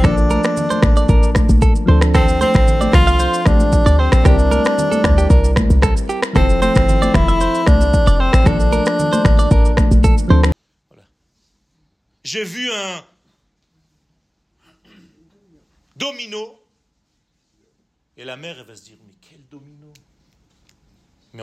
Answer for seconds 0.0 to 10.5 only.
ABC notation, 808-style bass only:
X:1
M:4/4
L:1/16
Q:1/4=114
K:Bblyd
V:1 name="808-style bass" clef=bass
B,,,3 z3 A,,,2 A,,,3 B,,,2 z D,,2- | D,,3 A,,,3 C,,3 z A,,,3 D,,2 B,,, | C,,3 z3 D,,2 C,,3 C,,2 z3 | F,,,3 G,,,3 F,,,3 z C,,3 F,,,2 A,,, |
B,,,3 z3 A,,,2 A,,,3 B,,,2 z D,,2 |]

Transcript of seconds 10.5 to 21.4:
Voilà. J'ai vu un, domino. Et la mère, elle va se dire, mais quel domino Mais